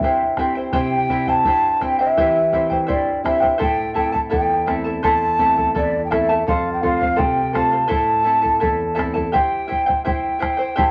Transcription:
Already playing: G3 C4 E4 E5
0.00 G2 E4 C5 E5 G5, bombo low
0.37 G3 C4 E4 C5 E5 G5, bombo rim, bombo low
0.55 E4 C5 G5
0.73 C3 E4 G4 C5 E5 G5, bombo low
1.09 G3 C4 E4 C5 E5 G5, bombo low
1.27 E4 C5 G5 A5, bombo low
1.45 G2 E4 C5 E5 G5, bombo low
1.77 G3 E5 A5
1.81 C4 E4 C5 G5, bombo rim, bombo low
1.99 E4 C5 E5 G5
2.17 E3 E4 G4 C5 E5 G5, bombo low
2.52 G3 C4 E4 C5 E5 G5, bombo low
2.70 E4 C5 G5, bombo low
2.87 G2 E4 C5 D5 E5 G5, bombo low
3.24 G3 C4 E4 C5 E5 G5, bombo rim, bombo low
3.40 E4 C5 G5, bombo low
3.58 A2 E4 A4 C5 E5 A5, bombo low
3.62 G5
3.94 A3 C4 E4 A4 E5 G5 A5, bombo low
4.12 E4 A4 A5, bombo low
4.30 E2 E4 A4 E5 G5 A5, bombo low
4.66 A3 C4 E4 A4 E5 A5, bombo rim, bombo low
4.84 E4 A4 A5
5.03 E2 E4 A4 C5 E5 A5, bombo low
5.39 A3 C4 E4 A4 E5 A5, bombo low
5.56 E4 A4 A5, bombo low
5.75 E2 E4 A4 D5 E5 A5, bombo low
6.05 G5
6.11 A3 C4 E4 A4 E5 A5, bombo rim, bombo low
6.29 E4 A4 A5
6.47 F2 A4 C5 F5, bombo low
6.73 G5
6.81 A3 C4 F4 A4 C5 F5, bombo low
7.00 C5 F5, bombo low
7.16 C3 A4 C5 F5 G5, bombo low
7.53 A3 C4 F4 A4 C5 F5 A5, bombo rim, bombo low
7.71 C5 F5
7.87 A2 E4 A4 C5 E5 A5, bombo low
8.24 A3 C4 E4 A4 E5 A5
8.42 E4 A4 A5, bombo low
8.60 E2 E4 A4 E5 A5, bombo low
8.95 A3 C4 E4 A4 E5 A5
8.99 bombo rim, bombo low
9.14 E4 A4 A5, bombo low
9.32 E4 G4 C5 E5 G5, bombo low
9.68 E4 C5 E5 G5, bombo low
9.86 E4 C5 G5, bombo low
10.05 E4 C5 E5 G5, bombo low
10.39 E4 C5 E5 G5, bombo rim, bombo low
10.57 E4 C5 G5
10.76 E4 G4 C5 E5 G5 A5, bombo low

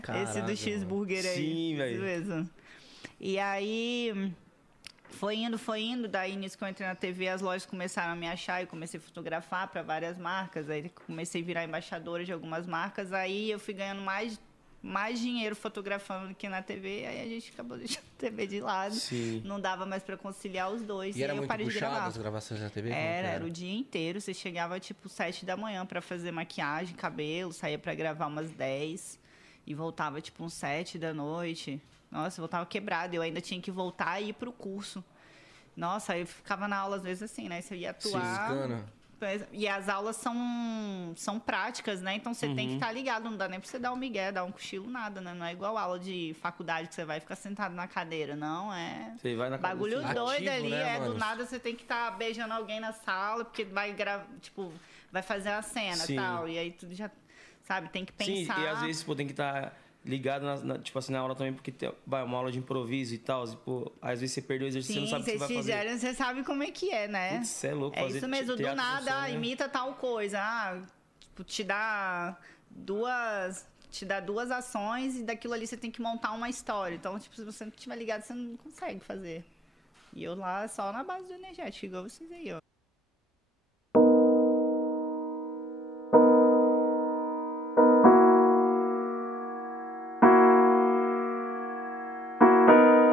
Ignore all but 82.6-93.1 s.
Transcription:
83.95 B3 D#4 A#4
86.13 B3 D#4 A#4
87.77 B3 D#4 A#4
88.04 A#3 E4 F#4
90.22 A#3 E4 F#4
92.41 A#3 E4 F#4
92.68 B3 D#4 A#4

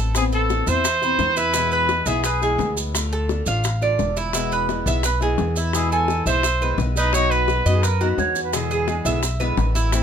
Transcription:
Already playing: A1 E3 A3 C4 E4 A4
0.15 E3 B3 C4 E4 G#4, high bongo, maracas
0.32 A4, maracas
0.49 E3 B3 C4 E4, high bongo, maracas
0.67 E2 B3 C4 E4 C5 E5, high bongo, maracas
0.84 muted steel-string acoustic guitar stroke, high bongo, maracas
1.02 B3 C4 E4 B5, high bongo, maracas
1.19 E2 E3 B3 C4 E4, high bongo, low bongo, maracas
1.36 E4 B4, high bongo, maracas
1.54 B2 E3 G#3 B3 E4, high bongo, maracas
1.71 B4, maracas
1.89 E3 G#3 B3 E4, high bongo, maracas
2.06 B1 E3 G#3 B3 E4 G#4 E5, high bongo, maracas
2.24 G#4 B4, high bongo, maracas
2.42 E3 G#3 B3 E4 G#4, high bongo, maracas
2.58 D2 E3 G#3 B3 E4, high bongo, low bongo, maracas
2.77 high bongo, maracas
2.94 D3 A3 D4 F4, high bongo, maracas
3.13 A4, maracas
3.29 D3 A3 D4 F4, high bongo, maracas
3.46 A1 A3 D4 F4 F5, high bongo, maracas
3.64 muted steel-string acoustic guitar stroke, high bongo, maracas
3.81 A3 D4 F4 D5, high bongo, maracas
3.99 E1 D3 A3 D4 F4, high bongo, low bongo, maracas
4.17 E4, high bongo, maracas
4.33 B2 E3 G#3 B3 E4, high bongo, maracas
4.52 B4, maracas
4.69 E3 G#3 B3 E4, high bongo, maracas
4.86 B1 E3 G#3 B3 E4 E5, high bongo, maracas
5.03 B4, muted steel-string acoustic guitar stroke, high bongo, maracas
5.21 E3 G#3 B3 E4 G#4, high bongo, maracas
5.38 E2 E3 G#3 B3 E4, high bongo, low bongo, maracas
5.56 E4, high bongo, maracas
5.73 B2 E3 G#3 B3 E4 G#4, high bongo, maracas
5.92 A4 G#5, maracas
6.08 E3 G#3 B3 E4, high bongo, maracas
6.26 B1 E3 G#3 B3 E4 C5 E5, high bongo, maracas
6.43 muted steel-string acoustic guitar stroke, high bongo, maracas
6.61 E3 G#3 B3 E4 B4, high bongo, maracas
6.78 B1 E3 G#3 B3 E4, high bongo, low bongo, maracas
6.96 D#4 B4, high bongo, maracas
7.13 B2 F#3 B3 D#4 F#4 C#5, high bongo, maracas
7.31 B4, maracas
7.48 F#3 B3 D#4 F#4, high bongo, maracas
7.66 F#2 F#3 B3 D#4 F#4 D#5, high bongo, maracas
7.75 G#4
7.82 A#4 B4, muted steel-string acoustic guitar stroke, high bongo, maracas
8.01 F#3 B3 D#4 F#4, high bongo, maracas
8.09 B4
8.18 E2 F#3 B3 D#4 F#4 C#5, high bongo, low bongo, maracas
8.36 high bongo, maracas
8.44 B4
8.53 B2 D3 G#3 B3 E4 G#4, high bongo, maracas
8.71 G#4, maracas
8.88 D3 G#3 B3 E4, high bongo, maracas
9.05 B1 D3 G#3 B3 E4 E5, high bongo, maracas
9.22 muted steel-string acoustic guitar stroke, high bongo, maracas
9.40 D3 G#3 B3 E4 B4, high bongo, maracas
9.57 A1 D3 G#3 B3 E4, high bongo, low bongo, maracas
9.75 E4, high bongo, maracas
9.92 E3 A3 C4 E4, high bongo, maracas

